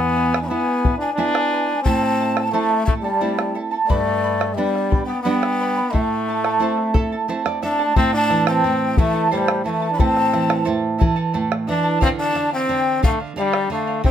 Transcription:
Already playing: nylon-string guitar E2, trombone B3, charango E4 G#4 B4 E5 G#5, quena G#5
0.00 bombo rim
0.16 charango E4 B4 E5 G#5
0.33 charango E4 B4 G#5, bombo rim
0.42 trombone D4, quena B5
0.47 nylon-string guitar G#3 B3 E4, trombone B3, charango E4 B4 E5 G#5, quena A5
0.54 quena G#5
0.68 bombo rim
0.84 charango E4 B4 E5 G#5, bombo low
0.98 trombone D4, quena G#5, charango G#5
1.02 charango E4 B4
1.14 nylon-string guitar G#3, trombone D4, charango G#4, quena G#5
1.18 nylon-string guitar B3 E4, charango E4 B4 E5 G#5
1.35 bombo rim
1.52 charango E4 B4 E5 G#5
1.69 charango E4 B4 G#5
1.83 nylon-string guitar A2, trombone C4, charango E4 A4 E5, quena A5, bombo low
1.87 charango A5
2.02 bombo rim
2.20 charango E4 A4 E5 A5
2.37 charango E4 A4 A5, bombo rim
2.46 trombone C4, quena A5
2.50 trombone A3, nylon-string guitar A3 C4 E4, charango E4 C5 E5, quena E5
2.54 charango A4 A5
2.70 bombo rim
2.86 trombone A3, charango E4 A4 E5 A5, quena E5, bombo low
3.01 trombone G3, charango A4 A5, quena D5
3.06 charango E4
3.21 nylon-string guitar A3 C4 E4, charango E4 A4 E5 A5
3.39 bombo rim
3.55 charango E4 A4 E5 A5
3.71 charango E4 A4 A5
3.87 nylon-string guitar G2, trombone A3, charango G4 B4 D5 G5 B5, quena D5, bombo low
4.07 bombo rim
4.22 charango B4 D5 G5 B5
4.39 charango B4 D5 B5, bombo rim
4.54 trombone G3, nylon-string guitar G3 B3 D4, charango B4 D5 G5 B5, quena D5 E5
4.75 bombo rim
4.90 charango B4 D5 G5 B5, bombo low
5.04 trombone B3, quena G5, charango B5
5.09 charango B4 D5
5.22 nylon-string guitar G3 B3 D4, trombone B3, charango G4 B4 D5 G5 B5, quena G5
5.43 bombo rim
5.60 charango B4 D5 G5 B5
5.77 charango B4 D5 B5
5.91 nylon-string guitar A2, trombone A3, charango E4 E5, quena E5, bombo low
5.95 charango A4 A5
6.28 charango E4 A4 E5 A5
6.44 charango E4 A4 A5, bombo rim
6.60 nylon-string guitar A3 C4 E4, charango E4 A4 C5 E5 A5
6.78 bombo rim
6.94 charango E4 A4 E5 A5, nylon-string guitar A4, bombo rim, bombo low
7.12 charango E4 A4 A5
7.28 nylon-string guitar A3 C4 E4 C5, charango E4 A4 E5 A5
7.46 nylon-string guitar D5, bombo rim
7.62 trombone D4, charango E4 A4 E5 A5, nylon-string guitar E5, quena A5, bombo rim
7.79 charango E4 A4 A5, bombo rim
7.96 nylon-string guitar A2, trombone C4, charango E4 A4 C5 E5 A5, quena A5, bombo low
8.13 trombone D4, quena A5, bombo rim
8.30 nylon-string guitar E3, charango E4 A4 E5 A5, bombo rim
8.47 trombone C4, charango E4 A4 A5, quena G5, bombo rim
8.64 nylon-string guitar A2, charango E4 A4 E5 A5
8.97 nylon-string guitar E3, trombone A3, charango E4 A4 E5 A5, quena E5, bombo low
9.14 charango E4 A4 A5
9.31 nylon-string guitar A2, trombone G3, charango E4 A4 C5 E5 A5, quena D5
9.38 quena C5
9.48 bombo rim
9.64 nylon-string guitar E3, trombone A3, charango E4 A4 E5 A5, quena F5
9.70 quena E5
9.82 charango E4 A4 A5
9.91 trombone D4, quena B5
9.99 nylon-string guitar A2, trombone C4, charango E4 A4 E5 A5, quena A5, bombo low
10.17 bombo rim
10.32 nylon-string guitar E3, charango E4 A4 E5 A5, bombo rim
10.49 charango E4 A4 A5, bombo rim
10.65 nylon-string guitar A2, charango E4 A4 C5 E5 A5
10.98 nylon-string guitar E3, charango E4 A4 E5 A5, bombo low
11.16 charango E4 A4 A5
11.34 nylon-string guitar A2, charango E4 A4 E5 A5
11.52 bombo rim
11.67 nylon-string guitar E3, trombone D4, charango E4 A4 E5 A5, quena A5
11.83 charango E4 A4 A5
12.00 nylon-string guitar D3, trombone C4, charango A4 D5 F5, quena F5, bombo low
12.19 trombone D4, quena A5, bombo rim
12.34 nylon-string guitar D3, charango A4 D5 F5, bombo rim
12.51 trombone C4, charango D5 F5, quena G5
12.69 nylon-string guitar D3, charango A4 D5 F5
13.02 nylon-string guitar D3, trombone A3, charango A4 D5 F5, quena F5, bombo low
13.20 charango D5 F5
13.36 nylon-string guitar D3, trombone G3, charango A4 D5 F5, quena E5
13.41 quena D5
13.54 bombo rim
13.70 nylon-string guitar D3, trombone A3, charango A4 D5 F5, quena F5
13.87 charango D5 F5
14.04 nylon-string guitar C3, trombone C4, charango E4 C5 E5 G5, quena G5, bombo low

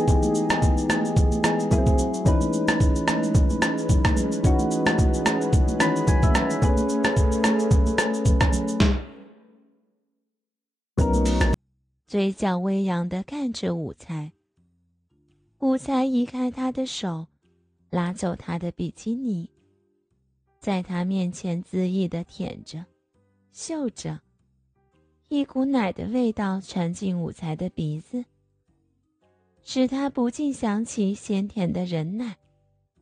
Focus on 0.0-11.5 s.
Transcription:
Already playing: synth keys E3 B3 D#4 G4 G#4, analog synth pad G#3 D#4 G#4
0.08 kick, shaker
0.23 high conga, shaker
0.35 shaker
0.49 cross-stick, high conga, shaker
0.62 kick, shaker
0.77 shaker
0.89 cross-stick, high conga, shaker
1.05 shaker
1.17 kick, low conga, shaker
1.32 high conga, shaker
1.44 synth keys E3 B3 D#4 G#4, cross-stick, shaker
1.60 shaker
1.71 synth keys F#3 A#3 E4 G#4, analog synth pad C4 F#4, kick, low conga, shaker
1.78 synth keys C4
1.86 kick, high conga, shaker
1.98 low conga, shaker
2.14 shaker
2.25 synth keys E3 C#4 D#4 B4, analog synth pad C#4 D#4 B4, kick, shaker
2.41 high conga, shaker
2.53 shaker
2.68 cross-stick, high conga, shaker
2.80 kick, shaker
2.96 shaker
3.08 cross-stick, high conga, shaker
3.23 shaker
3.35 kick, low conga, shaker
3.50 high conga, shaker
3.62 cross-stick, shaker
3.78 shaker
3.89 kick, low conga, shaker
4.04 kick, cross-stick, high conga, shaker
4.16 low conga, shaker
4.32 shaker
4.43 synth keys E3 C#4 D#4 F#4, analog synth pad G#4, kick, shaker
4.59 high conga, shaker
4.71 shaker
4.86 cross-stick, high conga, shaker
4.99 kick, shaker
5.14 shaker
5.26 cross-stick, high conga, shaker
5.41 shaker
5.53 kick, low conga, shaker
5.68 high conga, shaker
5.80 synth keys D#3 E3 C#4 B4 B5, cross-stick, shaker
5.96 shaker
6.07 synth keys G#5, kick, low conga, shaker
6.23 synth keys E5, kick, high conga, shaker
6.34 cross-stick, low conga, shaker
6.50 shaker
6.61 synth keys A3 B3 G#4 B4, analog synth pad A3 C#4 G#4, kick, shaker
6.69 synth keys C#4
6.77 high conga, shaker
6.89 shaker
7.04 cross-stick, high conga, shaker
7.17 kick, shaker
7.32 shaker
7.44 cross-stick, high conga, shaker
7.59 shaker
7.71 kick, low conga, shaker
7.86 high conga, shaker
7.98 cross-stick, shaker
8.14 shaker
8.25 kick, low conga, shaker
8.40 kick, cross-stick, high conga, shaker
8.53 low conga, shaker
8.68 shaker
8.80 kick, snare
10.97 log drum bass B1, synth keys F#3 B3 C#4 D#4 A#4, analog synth pad A#4 D#5 C#6, kick, shaker
11.13 high conga, shaker
11.25 open hi-hat, shaker
11.40 log drum bass A#1, cross-stick, high conga, shaker

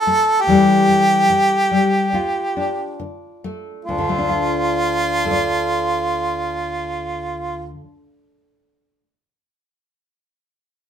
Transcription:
Already playing: nylon-string guitar F3 C4 F4, harmonica A4
0.07 nylon-string guitar A3
0.42 harmonica G4
0.47 nylon-string guitar E2 E3 G3 A3
0.89 nylon-string guitar A3
1.30 nylon-string guitar E3
1.71 nylon-string guitar G3
2.13 nylon-string guitar D2 F4
2.57 nylon-string guitar D4
3.00 nylon-string guitar D3
3.44 nylon-string guitar A3
3.85 nylon-string guitar D2, harmonica F4
3.98 nylon-string guitar D3
4.09 nylon-string guitar A3
4.18 nylon-string guitar D4
4.29 nylon-string guitar F4
5.25 nylon-string guitar A4
5.31 nylon-string guitar D5

